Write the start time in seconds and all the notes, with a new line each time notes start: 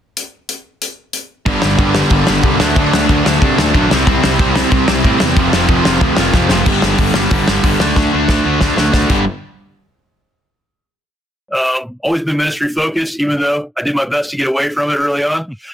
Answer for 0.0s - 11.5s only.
0.17 closed hi-hat
0.49 closed hi-hat
0.82 closed hi-hat
1.13 closed hi-hat
1.46 G1 G2 D3 G3 B3 D4, kick, crash
1.62 G1 G2 D3 G3, snare
1.78 G1 G2 D3 G3, kick, crash
1.95 G2 D3 G3, snare
2.10 G1 G2 D3 G3, kick, crash
2.26 G1 G2 D3 G3, snare
2.43 C2 G2 D3 G3, kick, crash
2.60 D2 D3 F#3 A3 D4, snare
2.76 D2 D3 A3 D4, kick, crash
2.92 D2 D3 A3 D4, snare
3.07 D2 D3 A3 D4, kick, crash
3.24 D2 D3 A3 D4, snare
3.41 C3 D3 A3 D4, kick, crash
3.57 D2 D3 A3 D4, snare
3.74 B1 D3 F#3 A3 D4, kick, crash
3.90 C2 C3 G3 C4 E4, snare
4.06 C2 C3 G3 C4, kick, crash
4.23 C2 C3 G3 C4, snare
4.39 C2 C3 G3 C4, kick, crash
4.55 C3 G3 C4, snare
4.69 C2 C3 G3 C4, kick, crash
4.86 C2 C3 G3 C4, snare
5.02 A2 C3 G3 C4, kick, crash
5.07 C4 E4
5.19 E2 C3 G3 C4, snare
5.35 F1 F2 C3 F3 A3 C4 F4, kick, crash
5.51 F1 F2 C3 F3, snare
5.68 F1 F2 C3 F3, kick, crash
5.84 F1 F2 C3 F3, snare
6.00 D2 F2 C3 F3, kick, crash
6.17 F1 F2 C3 F3, snare
6.33 F2 C3 F3, kick, snare
6.49 F1 F2 C3 F3 A3 C4 F4, snare
6.66 G1 G2 D3 G3, kick, crash
6.82 G1 G2 D3 G3, snare
6.98 G1 G2 D3 G3, kick, open hi-hat
7.14 G1 G2 D3 G3, snare
7.31 G1 G2 D3 G3, kick, open hi-hat
7.47 G1 G2 D3 G3, snare
7.63 G1 G2 D3 G3, kick, open hi-hat
7.80 D2 D3 A3 D4, snare
7.96 D2 D3 A3 D4, kick, snare
8.13 D2 D3 A3 D4
8.28 D2 D3 A3 D4, kick, snare
8.45 D2 D3 A3 D4
8.59 D2 D3 A3 D4, kick, snare
8.77 D2 D3 A3 D4, snare
8.93 D2 D3 A3 D4, kick, snare
9.09 G1 G2 D3 G3, kick, crash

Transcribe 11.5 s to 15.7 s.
Um, always been ministry focused, even though I did my best to get away from it early on.